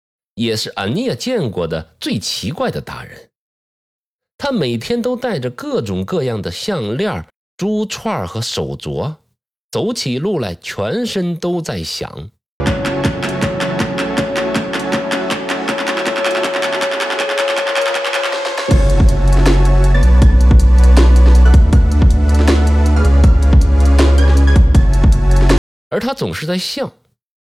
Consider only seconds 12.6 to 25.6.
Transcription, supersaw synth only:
12.67 F#4 C#5 E5 G#5 A5
13.42 F#4 C#5 E5 G#5 A5
14.18 F#4 C#5 E5 G#5 A5
14.94 F#4 C#5 E5 G#5 A5
15.69 F#4 C#5 E5 G#5 A5
16.07 F#4 C#5 E5 G#5 A5
16.44 F#4 C#5 E5 G#5 A5
16.82 F#4 C#5 E5 G#5 A5
17.20 F4 C#5 F5 G#5
17.39 F4 C#5 F5 G#5
17.58 F4 C#5 F5 G#5
17.76 F4 C#5 F5 G#5
17.95 F4 C#5 F5 G#5
18.14 F4 C#5 F5 G#5
18.71 F#4 C#5 E5 G#5 A5
19.94 B3 B4 C#5 D5 A5
20.22 B3 B4 C#5 D5 A5
21.45 D4 A4 B4 E5 F#5
21.73 D4 A4 B4 E5 F#5
22.96 C#4 G#4 B4 D5 F5
23.24 C#4 G#4 B4 D5 F5
24.18 C#4 G#4 B4 D5 G#5
24.47 C#4 G#4 B4 D5 G#5
24.75 F#4 C#5 E5 G#5 A5

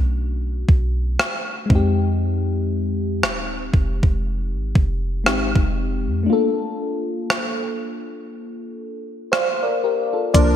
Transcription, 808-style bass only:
Already playing: B1
0.69 B1
1.70 F2
3.23 D#1
3.74 F1
4.03 F1
4.54 G#1
4.76 F1
5.27 G#1
5.56 F1
6.07 F2
10.35 C2

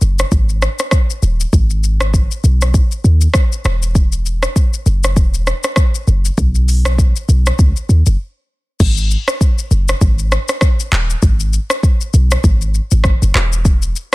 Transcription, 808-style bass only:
0.01 F#1
0.32 G#1
1.23 D#1
1.53 G#1
2.44 B1
3.04 D#2
3.65 E1
4.86 F#1
5.17 E1
6.08 F#1
6.38 B1
7.29 B1
7.59 C#2
7.89 D#2
8.07 F#1
8.80 G#1
9.71 F#1
10.01 G#1
10.92 D#1
11.23 G#1
12.14 B1
12.44 G#1
12.92 G#1
13.22 F#1
13.35 E1

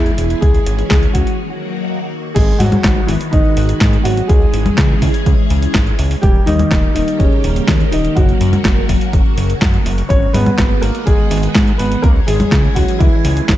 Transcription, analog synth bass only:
Already playing: E2
0.18 E1
0.42 C#2
0.67 G#1
0.91 C#2
1.15 C#2
2.36 G#1
2.60 G#2
2.84 G#1
3.09 G#1
3.33 G#1
3.57 G#1
3.81 G#2
4.05 G#1
4.29 C#2
4.54 G#1
4.78 C#2
5.02 C#2
5.26 C#2
5.50 C#2
5.75 G#1
5.99 C#2
6.23 D#1
6.47 D#2
6.71 D#1
6.96 D#1
7.20 D#1
7.44 D#1
7.68 D#2
7.92 D#1
8.17 F#1
8.41 F#2
8.65 F#1
8.89 F#1
9.13 F#1
9.38 F#1
9.62 F#2
9.86 F#1
10.10 G#1
10.34 G#2
10.59 G#1
10.83 G#1
11.07 G#1
11.31 G#1
11.55 G#2
11.79 G#1
12.04 C#2
12.28 G#1
12.52 C#2
12.76 C#2
13.00 C#2
13.25 C#2
13.49 G#1

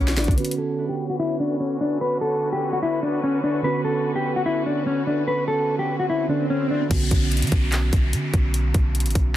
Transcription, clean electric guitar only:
Already playing: C#4
0.17 D4
0.38 B4
0.58 A4
0.89 G4
1.10 F#4
1.19 E4
1.40 D4
1.60 C#4
1.81 D4
2.01 B4
2.21 A4
2.53 G4
2.73 F#4
2.82 E4
3.03 D4
3.23 C#4
3.44 D4
3.64 B4
3.85 A4
4.16 G4
4.36 F#4
4.46 E4
4.66 D4
4.87 C#4
5.07 D4
5.28 B4
5.48 A4
5.79 G4
5.99 F#4
6.10 E4
6.29 D4
6.50 C#4
6.71 D4

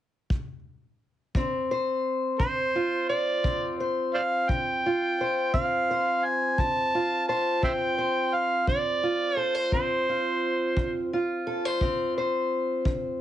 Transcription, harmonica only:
2.40 C5
3.09 D5
4.14 C5 D5 F5
4.49 G5
5.54 F5
6.24 G#5
6.59 A5
7.28 A5
7.64 C5 E5 G5
8.34 F5
8.68 D5
9.38 C5
9.73 C5

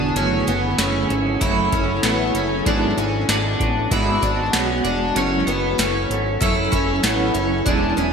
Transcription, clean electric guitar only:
Already playing: B3 D4 G#4
0.15 F#3 A3 E4 F#4 C#5
0.47 E4 F#4 C#5
0.78 A3 E4 F#4 C#5
1.08 E4 F#4 C#5
1.40 F#3 A3 E4 F#4 C#5
1.71 F#4 C#5
1.75 E4
2.03 A3 E4 F#4 C#5
2.33 E4 F#4 C#5
2.65 G#3 B3 F#4 G#4 D5
2.98 F#4 G#4
3.28 B3 F#4 G#4 D5
3.59 G#4 D5
3.63 F#4
3.91 G#3 B3 F#4 G#4 D5
4.21 G#4 D5
4.25 F#4
4.53 B3 F#4 G#4
4.84 F#4 G#4 D5
5.15 F#3 C#4 E4 A4 C#5
5.46 E4 A4 C#5
5.77 C#4 E4 A4 C#5
6.08 E4 A4 C#5
6.41 F#3 C#4 E4 A4 C#5
6.72 E4 A4 C#5
7.03 C#4 E4 A4 C#5
7.34 E4 A4 C#5
7.65 E3 G#3 B3 E4 G#4 D5
7.98 B3 E4 G#4

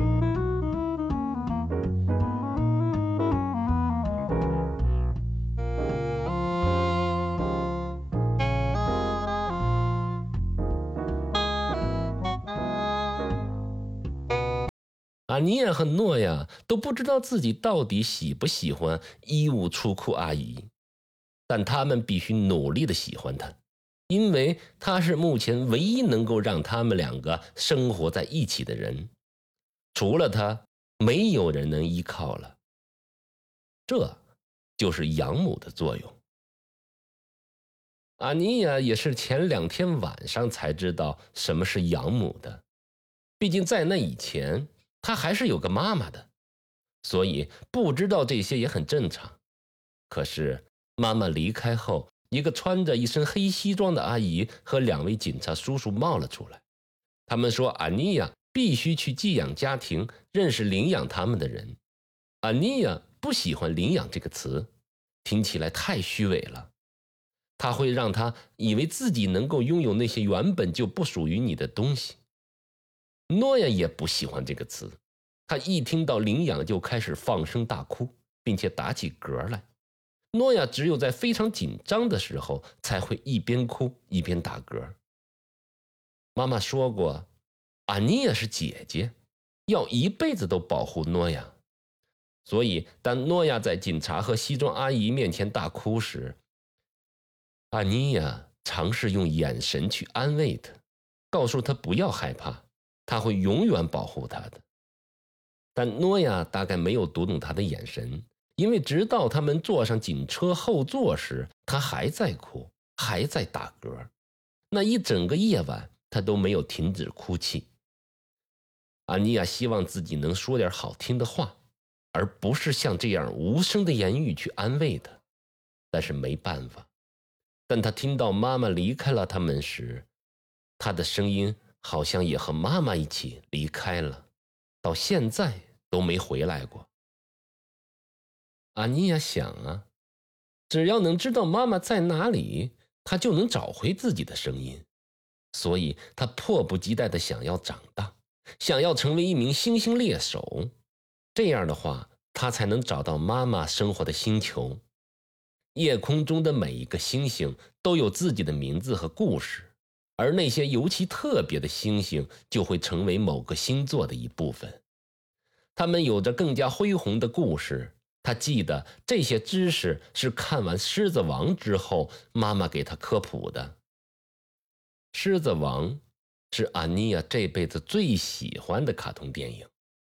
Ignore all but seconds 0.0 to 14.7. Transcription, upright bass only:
Already playing: A#1
0.34 B1
0.72 C#2
1.10 D#2
1.47 E2
1.83 F#2
2.20 G#2
2.57 A#2
2.93 G#2
3.32 F#2
3.68 E2
4.05 D#2
4.17 C#2
4.29 B1
4.41 C#2
4.79 B1
5.16 A#1
5.89 C#2
6.50 muted upright bass stroke
6.62 F2
7.38 C#2
8.13 A#1
8.86 F1
9.59 A#1
10.34 F1
10.70 D2
11.08 C#2
11.81 G#1
12.44 muted upright bass stroke
12.55 C#2
13.30 G#1
14.05 C#2

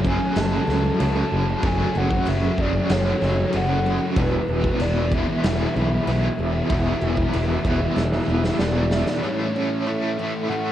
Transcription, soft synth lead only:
0.07 G#5
0.40 A5
1.02 A5
1.67 G#5
1.97 F#5
2.29 E5
2.61 D5
2.92 C#5
3.56 F#5
4.19 B4
4.81 D5
5.14 E5
8.59 D5
9.23 C#5
9.87 E5
10.49 F#5

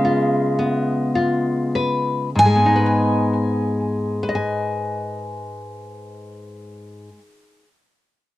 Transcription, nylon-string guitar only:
Already playing: C#3 G#3 B3 B4
0.05 F4
0.59 B3
1.15 F4
1.75 B4
2.35 G#2
2.45 G#3
2.55 B3
2.66 D#4
2.76 B4
4.23 B4
4.29 D#5
4.35 G#5

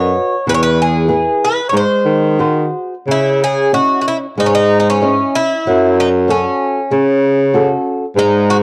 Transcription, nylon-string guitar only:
Already playing: F#4 B4 D#5
0.47 E3
1.08 E4 G#4 B4
1.73 G#3
2.39 F#4 G#4 C5
3.08 C#3
3.73 C#4 E4 D#5
4.38 G#3
5.02 C#4 E4 D#5
5.67 F#3
6.28 C#4 F#4 A4
6.91 C#3
7.54 C#4 F#4 A4
8.17 G#3

